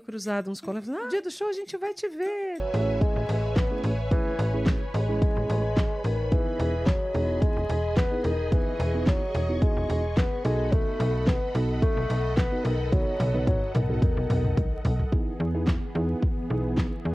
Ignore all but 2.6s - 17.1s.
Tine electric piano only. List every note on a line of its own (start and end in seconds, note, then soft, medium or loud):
2.74 3.21 A3 medium
2.74 3.21 C#4 medium
2.74 3.21 E4 medium
2.74 3.21 G#4 medium
3.71 3.91 A3 medium
3.71 3.91 C#4 medium
3.71 3.91 E4 medium
3.71 3.91 G#4 medium
4.11 4.32 A3 medium
4.11 4.32 C#4 medium
4.11 4.32 E4 medium
4.11 4.32 G#4 medium
4.53 4.80 A3 medium
4.53 4.80 C#4 medium
4.53 4.80 E4 medium
4.53 4.80 G#4 medium
5.09 5.62 G#3 medium
5.09 5.62 C#4 medium
5.09 5.62 E4 medium
5.09 5.62 G#4 medium
6.32 6.72 B3 medium
6.32 6.72 D#4 medium
6.32 6.72 E4 medium
6.32 6.73 G#4 medium
7.14 7.61 B3 medium
7.14 7.61 D#4 medium
7.14 7.61 E4 medium
7.14 7.61 G#4 medium
8.11 8.31 B3 medium
8.11 8.31 D#4 medium
8.11 8.31 E4 medium
8.11 8.31 G#4 medium
8.52 8.72 B3 medium
8.52 8.72 D#4 medium
8.52 8.72 E4 medium
8.52 8.73 G#4 medium
8.94 9.21 B3 medium
8.94 9.21 D#4 medium
8.94 9.21 E4 medium
8.94 9.21 G#4 medium
9.49 10.02 B3 medium
9.49 10.02 D#4 medium
9.49 10.02 E4 medium
9.49 10.02 F#4 medium
10.44 11.33 B3 medium
10.44 11.33 D#4 medium
10.44 11.33 F#4 medium
10.44 11.33 A4 medium
11.55 12.02 B3 medium
11.55 12.02 D#4 medium
11.55 12.02 F#4 medium
11.55 12.02 A4 medium
12.52 12.71 B3 medium
12.52 12.71 D#4 medium
12.52 12.71 F#4 medium
12.52 12.71 B4 medium
12.92 13.13 B3 medium
12.92 13.13 D#4 medium
12.92 13.13 F#4 medium
12.92 13.13 A4 medium
13.34 13.61 B3 medium
13.34 13.61 D#4 medium
13.34 13.61 F#4 medium
13.34 13.61 B4 medium
13.89 14.42 B3 medium
13.89 14.42 D#4 medium
13.89 14.43 F#4 medium
13.89 14.43 A4 medium
15.12 15.33 B3 medium
15.12 15.33 D#4 medium
15.12 15.33 E4 medium
15.12 15.33 G#4 medium
15.55 15.74 B3 medium
15.55 15.74 D#4 medium
15.55 15.74 E4 medium
15.55 15.74 G#4 medium
15.95 16.22 B3 medium
15.95 16.22 D#4 medium
15.95 16.22 E4 medium
15.95 16.22 G#4 loud
16.50 16.91 B3 medium
16.50 16.91 D#4 medium
16.50 16.91 E4 medium
16.50 16.91 G#4 medium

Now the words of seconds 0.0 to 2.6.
cruzado uns colegas, no dia do show a gente vai te ver,